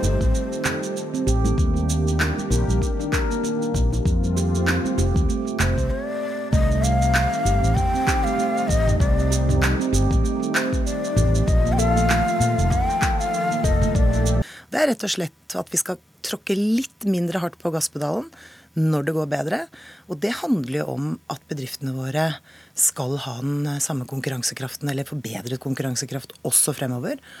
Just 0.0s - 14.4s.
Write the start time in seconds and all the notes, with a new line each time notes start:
Already playing: D#3 G3 A3 C4 D#4 F4 A4 C5
0.03 G1, high bongo, low conga, shaker
0.21 kick, high conga, shaker
0.35 shaker
0.52 shaker
0.65 G4, clap, low conga, shaker
0.83 shaker
0.97 shaker
1.14 C4, shaker
1.27 A1 G4, shaker
1.45 A3, high conga, shaker
1.58 D#2 D#3 A#3 D4 G4, kick, shaker
1.76 high conga, shaker
1.90 shaker
2.08 shaker
2.20 clap, high bongo, shaker
2.38 high conga, shaker
2.50 A#1 A#4, high bongo, shaker
2.68 A#1, high conga, shaker
2.82 kick, shaker
3.00 D4, shaker
3.13 A#4, kick, clap, shaker
3.31 A#3, shaker
3.44 A#3, shaker
3.62 shaker
3.74 A#1, kick, low conga, shaker
3.93 high bongo, shaker
4.05 F2 A3 C4 F4, kick, shaker
4.24 high conga, shaker
4.37 G4, shaker
4.55 shaker
4.67 clap, high bongo, shaker
4.84 C4, high conga, shaker
4.98 F1 G4, high bongo, low conga, shaker
5.14 D#2 A3, kick, high conga, shaker
5.29 A3, shaker
5.47 shaker
5.60 F1 C5, clap, low conga, shaker
5.77 C2, kick, shaker
5.91 D5
6.52 C2 D#3 G3 A3 C4 D#4 D#5, kick, shaker
6.71 shaker
6.83 F5, shaker
7.02 shaker
7.15 clap, shaker
7.33 shaker
7.45 G1 G4, shaker
7.63 A1, shaker
7.75 G5, kick, mid tom, shaker
7.94 C4, shaker
8.07 G4, kick, clap, shaker
8.24 A3 F5, shaker
8.38 A3, shaker
8.57 shaker
8.68 A1 D#5, kick, shaker
8.88 mid tom, shaker
8.99 C2 D5, kick, shaker
9.19 shaker
9.31 G4, shaker
9.49 mid tom, shaker
9.63 clap, shaker
9.80 C4, shaker
9.93 G1 G4, shaker
10.11 A1 A3, kick, shaker
10.24 A3, shaker
10.43 shaker
10.55 C5, clap, shaker
10.73 kick, shaker
10.85 D5, shaker
11.04 shaker
11.16 A1 G4, mid tom, shaker
11.35 shaker
11.47 A#1 F3 F4 A4 D#5, kick, shaker
11.65 A#3, shaker
11.73 G5
11.78 A4 F5, shaker
11.96 A3, shaker
12.09 A3, clap, shaker
12.28 shaker
12.40 A#2, shaker
12.58 F1, shaker
12.71 G5, kick, mid tom, shaker
12.90 shaker
13.02 A4, kick, clap, shaker
13.20 F5, shaker
13.34 shaker
13.51 A#3, shaker
13.64 F1 A4 D#5, kick, shaker
13.82 A3, mid tom, shaker
13.95 A#1 A3 G4 D5, kick, shaker
14.13 shaker
14.26 shaker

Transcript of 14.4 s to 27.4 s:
Det er rett og slett at vi skal tråkke litt mindre hardt på gasspedalen når det går bedre. Og det handler jo om at bedriftene våre skal ha den samme konkurransekraften, eller forbedret konkurransekraft også fremover.